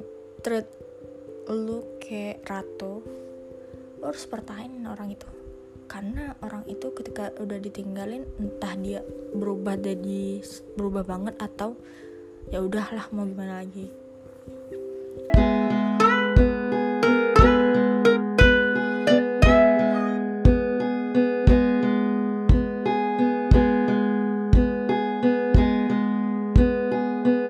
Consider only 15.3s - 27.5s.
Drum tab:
BD |o--o--o--o--|o--o--o--o--|o--o--o--o--|